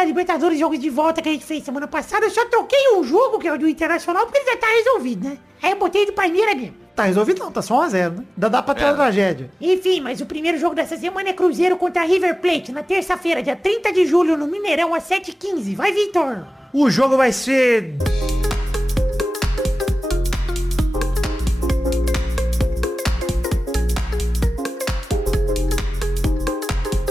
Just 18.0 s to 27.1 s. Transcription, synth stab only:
X:1
M:4/4
L:1/16
Q:"Swing 16ths" 1/4=132
K:Fm
V:1 name="Synth stab"
[EGAc] [EGAc]6- [EGAc] [EGAc]2 [EGAc] z2 [EGAc] z [EGAc] | z [EGAe] z6 z [EGAc] z2 [EGAc] z2 [DFAc]- | [DFAc] [DFAc]6- [DFAc] [DFAc]2 [DFAc] z2 [DFAc] z [DFAc] | z [DFAd] z6 z [DFAc] z4 [EGAf] [EGAc]- |
[EGAc] [EGAc]6- [EGAc] [EGAc]2 [EGAc] z2 [EGAc] z [EGAc] |]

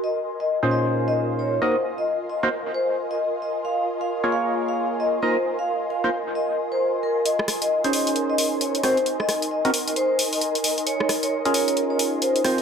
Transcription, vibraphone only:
X:1
M:4/4
L:1/16
Q:"Swing 16ths" 1/4=133
K:Bbm
V:1 name="Vibraphone"
e2 z e2 z e2 z e2 z d z c2 | z e2 z e2 z2 c2 z e2 z e z | f2 z f2 z f2 z f2 z e z c2 | z f2 z f2 z2 e2 z c2 z B z |
e2 z e2 z e2 z e2 z d z c2 | z e2 z e2 z2 c2 z e2 z e z | d2 z d2 z d2 z d2 z c z B2 |]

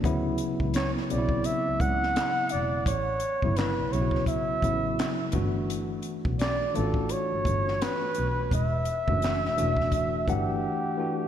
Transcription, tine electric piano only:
X:1
M:4/4
L:1/16
Q:"Swing 16ths" 1/4=85
K:Edor
V:1 name="Tine electric piano"
[C,F,B,E]4- [C,F,B,E] z [C,F,B,=CE]6- [^C,F,B,=CE] z3 | z3 [C,F,B,E]3 [C,F,B,EF]3 z [C,F,B,E]3 z [E,A,DF]2- | [E,A,DF]4- [E,A,DF] z [E,A,D=F^F]6- [E,A,D=F^F] z3 | z3 [E,A,DF]3 [E,A,DF]3 z [E,A,Df]3 z [E,A,DF]2 |]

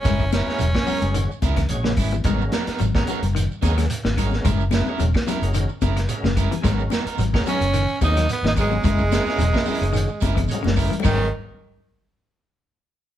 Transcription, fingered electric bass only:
X:1
M:4/4
L:1/16
Q:"Swing 16ths" 1/4=109
K:G#m
V:1 name="Fingered electric bass" clef=bass
F,,,3 z E,,, z2 F,,,2 z C,,2 A,,,2 G,,,2 | G,,,2 z2 G,,,2 z F,,,2 z D,,2 z G,,,3 | F,,,3 z E,,, z2 F,,,2 z F,,,2 z F,,,2 z | G,,,2 z2 G,,,2 z F,,,2 z D,,2 z G,,,3 |
F,,,3 z E,,, z2 F,,,2 z F,,,2 z F,,,2 z | G,,,2 z12 z2 |]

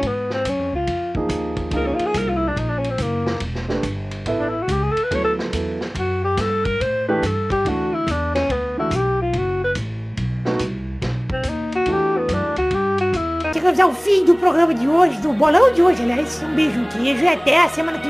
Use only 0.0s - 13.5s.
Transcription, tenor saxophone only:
X:1
M:4/4
L:1/16
Q:"Swing" 1/4=142
K:Amix
V:1 name="Tenor saxophone"
B,2 =C2 ^C2 ^E4 z6 | ^A C ^E ^G A E =E D _E D C =C ^A,4 | z8 z D E F G ^G A B | c A z6 F2 G2 A2 _B2 |
=c2 B2 A2 G2 F2 E2 D2 ^C2 | [K:G] B,2 E2 G2 =F2 ^F2 B2 z4 | z8 z2 C2 ^D2 F2 | G2 B,2 D2 F2 G2 F2 E2 _E2 |]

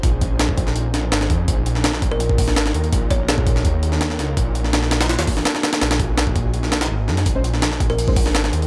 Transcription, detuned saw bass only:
X:1
M:4/4
L:1/16
Q:1/4=166
K:Ebdor
V:1 name="Detuned saw bass" clef=bass
B,,,12 A,,,2 F,,2 | B,,,12 A,,,2 E,,2 | B,,,8 E,,6 D,,2 | B,,,8- B,,, E,, B,,,2 z4 |
B,,,12 A,,,2 G,,2 | B,,,12 A,,,2 E,,2 |]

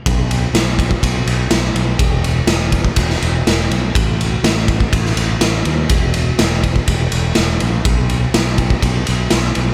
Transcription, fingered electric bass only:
X:1
M:4/4
L:1/8
Q:1/4=123
K:E
V:1 name="Fingered electric bass" clef=bass
B,,,2 B,,,2 B,,, B,,, B,,, B,,, | E,,,2 E,,,2 E,,, E,,, E,,, B,,, | A,,,2 A,,,2 A,,, A,,, A,,, D,, | E,,,2 E,,,2 E,,, E,,, E,,, ^A,,, |
B,,,2 B,,,2 B,,, B,,, B,,, B,,, |]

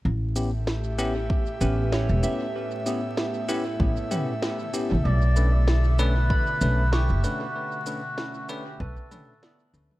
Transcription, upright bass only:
X:1
M:4/4
L:1/16
Q:"Swing 16ths" 1/4=96
K:Amix
V:1 name="Upright bass" clef=bass
A,,,8 z2 A,,,3 E,,, z2 | z8 A,,, z6 A,,, | B,,,8 z2 B,,,3 F,,, z2 | z8 B,,, z4 z D,, z |]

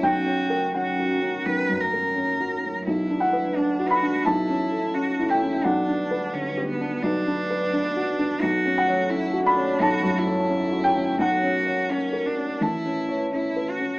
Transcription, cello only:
X:1
M:4/4
L:1/8
Q:1/4=86
K:F#phr
V:1 name="Cello"
F2 F2 B ^A3 | E2 D F E2 F E | D2 C B, D4 | F2 E D F E3 |
F2 C D E2 E F |]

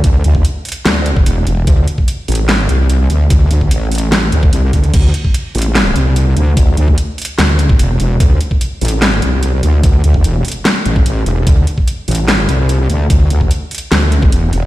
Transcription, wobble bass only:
X:1
M:4/4
L:1/8
Q:1/4=147
K:Cmix
V:1 name="Wobble bass" clef=bass
D,, D,, z2 D,,2 E,,, E,,, | D,, z2 A,,,2 C,,2 D,, | D,, D,, A,,,3 D,, C,, D,, | D,, z2 A,,,2 C,,2 D,, |
D,, D,, z2 D,,2 E,,, E,,, | D,, z2 A,,,2 C,,2 D,, | D,, D,, E,,, z2 A,,,2 E,,, | D,, z2 A,,,2 C,,2 D,, |
D,, D,, z2 D,,2 E,,, E,,, |]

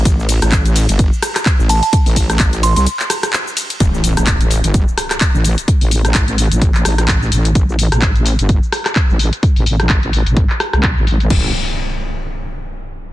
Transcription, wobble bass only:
X:1
M:4/4
L:1/16
Q:"Swing 16ths" 1/4=128
K:Am
V:1 name="Wobble bass" clef=bass
A,,,3 A,,,4 G,,,2 z4 A,,,2 z | z A,,,3 A,,,3 C,, z8 | A,,,3 A,,,4 G,,,2 z4 A,,,2 z | z A,,,3 A,,,3 A,,,3 A,,,4 A,,,2 |
A,,,3 A,,,4 G,,,2 z4 A,,,2 z | z A,,,3 A,,,3 A,,,2 z2 C,,2 A,,,3 | A,,,2 z12 z2 |]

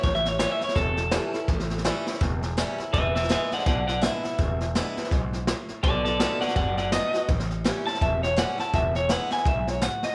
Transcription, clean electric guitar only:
X:1
M:4/4
L:1/8
Q:"Swing" 1/4=166
K:Emix
V:1 name="Clean electric guitar"
(3c e c (3c e c A4- | A2 z6 | [Be] [Be] [Be] [df] [df] [df] e2- | e2 z6 |
[Ad] [Ad] [Ad] [df] [df] [df] ^d2 | z3 a e c f a | e c f g e c f ^d |]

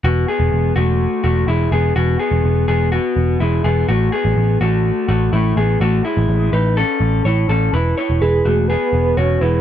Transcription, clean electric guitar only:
X:1
M:4/4
L:1/8
Q:1/4=125
K:E
V:1 name="Clean electric guitar"
[B,F] [B,G]2 [A,F]2 [A,F] [G,E] [B,G] | [B,F] [B,G]2 [B,G] [B,F]2 [G,E] [B,G] | [A,F] [B,G]2 [A,F]2 [A,F] [A,E] [B,G] | [A,F] [G,E]2 [DB] [CA]2 [Ec] [CA] |
[EB] [Ec] [EB] [A,F] [B,G]2 [B,F] [G,E] |]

